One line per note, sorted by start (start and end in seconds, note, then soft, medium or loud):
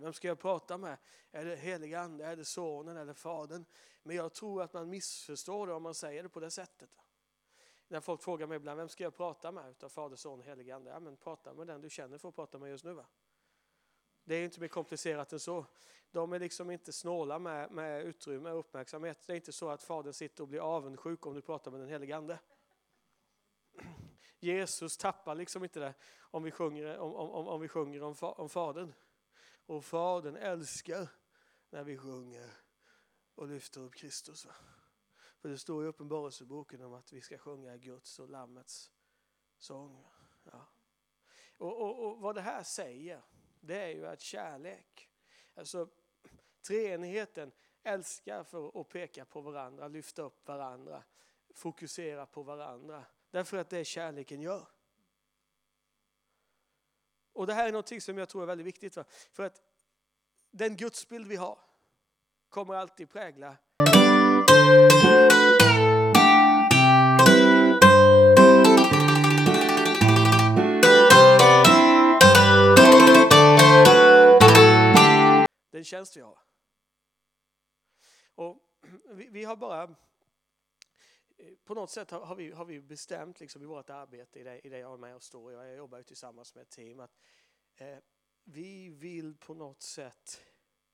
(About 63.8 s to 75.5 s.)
63.80 63.91 D3 medium
63.86 63.93 E5 medium
63.93 64.37 G3 soft
63.93 64.38 B3 soft
63.93 64.38 D4 medium
63.93 64.45 D5 medium
64.48 65.02 D3 medium
64.48 64.89 C5 loud
64.90 65.29 C5 medium
65.03 65.47 A3 soft
65.03 65.48 D4 soft
65.03 65.48 F#4 medium
65.30 65.57 B4 medium
65.59 66.13 A2 medium
65.59 66.14 A4 medium
66.15 66.59 A3 soft
66.15 66.59 D4 soft
66.15 66.66 G4 medium
66.15 66.59 F#5 medium
66.71 67.24 C3 medium
66.71 67.20 G4 medium
67.19 67.26 C5 medium
67.25 67.70 G3 soft
67.25 67.70 C4 soft
67.25 67.70 E4 soft
67.25 67.77 B4 medium
67.81 68.35 G2 medium
67.81 68.33 C5 medium
68.36 68.80 G3 soft
68.36 68.81 C4 soft
68.36 68.81 E4 medium
68.36 68.62 C5 medium
68.64 68.77 A4 medium
68.77 68.83 G4 medium
68.84 68.92 G4 soft
68.91 69.45 D3 medium
68.91 68.99 G4 medium
69.00 69.07 G4 soft
69.08 69.14 G4 soft
69.15 69.23 G4 soft
69.24 69.29 G4 medium
69.30 69.36 G4 soft
69.38 69.45 G4 soft
69.46 69.90 A3 soft
69.46 69.91 D4 soft
69.46 69.91 F#4 soft
69.46 69.53 G4 soft
69.54 69.60 G4 soft
69.61 69.67 G4 soft
69.69 69.76 G4 soft
69.77 69.84 G4 soft
69.85 69.93 G4 soft
69.95 70.00 G4 soft
70.01 70.54 A2 medium
70.01 70.07 G4 soft
70.08 70.15 G4 soft
70.16 70.23 G4 soft
70.25 70.31 G4 soft
70.32 70.38 G4 medium
70.39 70.46 G4 soft
70.56 71.00 A3 soft
70.56 71.00 D4 soft
70.56 71.01 F#4 soft
70.83 71.10 G3 medium
70.83 71.09 B4 medium
71.10 71.65 C3 medium
71.10 71.37 G3 medium
71.10 71.36 C5 loud
71.39 71.65 B3 medium
71.39 71.64 D5 medium
71.64 72.10 C4 soft
71.64 72.17 C4 medium
71.64 72.10 D4 soft
71.64 72.11 E4 medium
71.64 72.16 E5 loud
72.21 72.75 G2 medium
72.21 72.34 G3 medium
72.21 72.34 C5 loud
72.35 72.73 G3 medium
72.35 72.76 B4 medium
72.76 72.83 G3 medium
72.76 73.20 C4 soft
72.76 73.20 D4 soft
72.76 73.21 E4 medium
72.76 72.83 C5 medium
72.83 72.90 A3 medium
72.83 72.91 C5 medium
72.91 72.97 A3 medium
72.91 72.98 C5 medium
72.98 73.05 A3 medium
72.98 73.06 C5 medium
73.06 73.13 A3 medium
73.06 73.13 C5 medium
73.14 73.22 A3 medium
73.14 73.21 C5 medium
73.31 73.84 D3 medium
73.31 73.56 A3 medium
73.31 73.56 D5 medium
73.57 73.83 A3 medium
73.57 73.85 C5 medium
73.85 74.37 F#3 medium
73.85 74.29 A3 soft
73.85 74.29 D4 soft
73.85 74.30 F#4 medium
73.85 74.36 B4 medium
74.40 74.93 A2 medium
74.40 74.47 F#3 medium
74.40 74.48 A4 medium
74.48 74.54 E3 medium
74.48 74.54 G4 medium
74.55 74.92 F#3 medium
74.55 74.96 A4 medium
74.94 75.46 D3 medium
74.94 75.38 A3 soft
74.94 75.38 D4 soft
74.94 75.46 G4 medium
74.94 75.38 F#5 soft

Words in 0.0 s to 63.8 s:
Vem ska jag prata med? Är det heliga ande, är det sonen eller fadern? Men jag tror att man missförstår det om man säger det på det sättet. När folk frågar mig ibland, vem ska jag prata med utav Fader, Son och Helige Ande? Ja, men prata med den du känner för att prata med just nu. Va? Det är inte mer komplicerat än så. De är liksom inte snåla med, med utrymme och uppmärksamhet. Det är inte så att Fadern sitter och blir avundsjuk om du pratar med den helige Ande. Jesus tappar liksom inte det om vi sjunger om, om, om, vi sjunger om, om Fadern. Och Fadern älskar när vi sjunger och lyfter upp Kristus. För det står i Uppenbarelseboken om att vi ska sjunga Guds och Lammets sång. Ja. Och, och, och, vad det här säger, det är ju att kärlek, alltså treenigheten älskar för att peka på varandra, lyfta upp varandra, fokusera på varandra. Därför att det är kärleken gör. Och det här är något som jag tror är väldigt viktigt. Va? För att den gudsbild vi har kommer alltid prägla